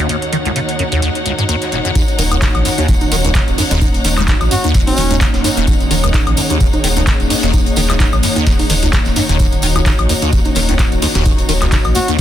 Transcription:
Already playing: D#2 D#3 D#4 F#4 C#5 F#5
0.09 D#2, closed hi-hat, tambourine
0.22 closed hi-hat
0.32 D#3, closed hi-hat, tambourine
0.45 C#2, snare, closed hi-hat
0.56 C#3, closed hi-hat, tambourine
0.69 closed hi-hat
0.79 F#2, closed hi-hat, tambourine
0.92 D#2, closed hi-hat
1.02 D#2, closed hi-hat, tambourine
1.15 closed hi-hat
1.25 C#2, closed hi-hat, tambourine
1.38 G#2, closed hi-hat
1.49 D#2, closed hi-hat, tambourine
1.62 snare, closed hi-hat
1.71 D#1, snare, closed hi-hat, tambourine
1.85 F#2, snare, closed hi-hat
1.95 D#2 D#3 A#3 C#4 F#4, kick, closed hi-hat, tambourine, high conga
2.08 closed hi-hat, tambourine
2.18 D#1 D#3, open hi-hat, tambourine, high conga
2.31 C#2, closed hi-hat, tambourine, high woodblock
2.41 C#3, kick, snare, clap, closed hi-hat, tambourine, high conga
2.55 A#1, closed hi-hat, high woodblock
2.65 F#2, open hi-hat, tambourine
2.78 D#2, closed hi-hat, tambourine, high conga
2.88 D#1 D#2, kick, closed hi-hat, tambourine
3.01 closed hi-hat, tambourine, high conga
3.12 D#1 D#3, snare, open hi-hat, tambourine
3.24 C#2, closed hi-hat, tambourine, high conga
3.34 C#3, kick, snare, clap, closed hi-hat, tambourine
3.48 D#1, closed hi-hat, tambourine
3.58 F#2, open hi-hat, tambourine, high conga
3.71 D#1 D#2, snare, closed hi-hat, tambourine
3.81 kick, closed hi-hat, tambourine, high conga
3.94 closed hi-hat, tambourine
4.04 D#1 D#3, open hi-hat, tambourine, high conga
4.18 C#2, snare, clap, closed hi-hat, tambourine, high woodblock
4.28 C#3, kick, snare, clap, closed hi-hat, tambourine, high conga
4.41 A#1, closed hi-hat, tambourine, high woodblock
4.51 F#2 F#4, open hi-hat, tambourine
4.64 D#2, closed hi-hat, tambourine, high conga
4.74 D#1, kick, snare, closed hi-hat, tambourine
4.87 C#4, open hi-hat, tambourine, high conga
4.96 D#1 D#3, open hi-hat, tambourine
5.10 C#2, closed hi-hat, tambourine, high conga
5.21 C#3, kick, snare, clap, closed hi-hat, tambourine
5.34 D#1, snare, closed hi-hat, tambourine
5.44 F#2, snare, open hi-hat, tambourine, high conga
5.57 D#1 D#2, snare, closed hi-hat, tambourine
5.67 D#2 G#4, kick, closed hi-hat, tambourine, high conga
5.80 closed hi-hat, tambourine
5.91 D#1 D#3, open hi-hat, tambourine, high conga
6.04 C#2, closed hi-hat, tambourine, high woodblock
6.14 C#3, kick, snare, clap, closed hi-hat, tambourine, high conga
6.27 A#1, closed hi-hat, high woodblock
6.37 F#2, open hi-hat, tambourine
6.49 D#2, closed hi-hat, tambourine, high conga
6.60 D#1, kick, closed hi-hat, tambourine
6.73 closed hi-hat, tambourine, high conga
6.84 D#1 D#3, snare, open hi-hat, tambourine
6.97 C#2, closed hi-hat, tambourine, high conga
7.07 C#3, kick, snare, clap, closed hi-hat, tambourine
7.20 D#1, closed hi-hat, tambourine
7.30 F#2, open hi-hat, tambourine, high conga
7.43 D#1 D#2, snare, closed hi-hat, tambourine
7.53 D#2, kick, closed hi-hat, tambourine, high conga
7.66 closed hi-hat, tambourine
7.76 D#1 D#3, open hi-hat, tambourine, high conga
7.89 C#2, snare, clap, closed hi-hat, high woodblock
8.00 C#3, kick, snare, clap, closed hi-hat, tambourine, high conga
8.12 A#1, closed hi-hat, tambourine, high woodblock
8.23 F#2, open hi-hat, tambourine
8.36 D#2, closed hi-hat, tambourine, high conga
8.47 D#1, kick, snare, closed hi-hat, tambourine
8.59 open hi-hat, tambourine, high conga
8.69 D#1 D#3, open hi-hat, tambourine
8.83 C#2, closed hi-hat, tambourine, high conga
8.93 C#3, kick, snare, clap, closed hi-hat, tambourine
9.05 D#1, snare, closed hi-hat, tambourine
9.16 F#2, snare, open hi-hat, tambourine, high conga
9.29 D#1 D#2, snare, closed hi-hat, tambourine
9.39 D#2 F#4, kick, closed hi-hat, tambourine, high conga
9.52 closed hi-hat, tambourine
9.62 D#1 D#3, open hi-hat, tambourine, high conga
9.76 C#2, closed hi-hat, tambourine, high woodblock
9.86 C#3, kick, snare, clap, closed hi-hat, tambourine, high conga
9.98 A#1, closed hi-hat, high woodblock
10.09 D#2, open hi-hat, tambourine
10.22 D#2, closed hi-hat, tambourine, high conga
10.33 D#1 D#2, kick, closed hi-hat, tambourine
10.45 closed hi-hat, tambourine, high conga
10.55 D#1 D#3, snare, open hi-hat, tambourine
10.69 C#2, closed hi-hat, tambourine, high conga
10.79 C#3, kick, snare, clap, closed hi-hat, tambourine
10.92 D#1, closed hi-hat, tambourine
11.02 D#2, open hi-hat, tambourine, high conga
11.15 D#1 D#2, snare, closed hi-hat, tambourine
11.25 kick, closed hi-hat, tambourine, high conga
11.38 closed hi-hat, tambourine
11.49 D#1 D#3, open hi-hat, tambourine, high conga
11.61 C#2, snare, clap, closed hi-hat, tambourine, high woodblock
11.71 C#3, kick, snare, clap, closed hi-hat, tambourine, high conga
11.84 A#1, closed hi-hat, tambourine, high woodblock
11.95 D#2 F#4, open hi-hat, tambourine
12.08 D#2, closed hi-hat, tambourine, high conga

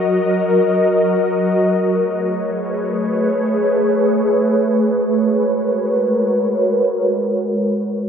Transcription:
Already playing: F#3 F#4 A#4 D#5
1.65 A3 G#4 B4 C#5
4.89 G#3 F#4 A#4 B4 C#5

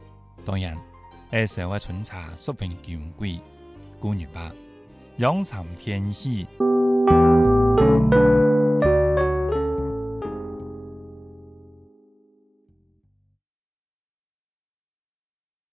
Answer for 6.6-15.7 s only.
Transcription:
Already playing: B3 G4
7.07 E2 B3 G4
7.45 A1
7.78 B1 D3 A3 C#4 A4
8.12 D4 B4
8.82 D2 F#4 D5
9.17 F#4 C#5
9.49 G#4 A4
9.55 C#4
9.78 C#2
9.89 A1
10.22 F1 G#3 C4 D#4 G4 G#4
10.60 F1
12.68 F1
13.03 G1

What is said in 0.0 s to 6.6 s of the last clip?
当然，诶，社会春茶十分珍贵。古语白：阳长天气，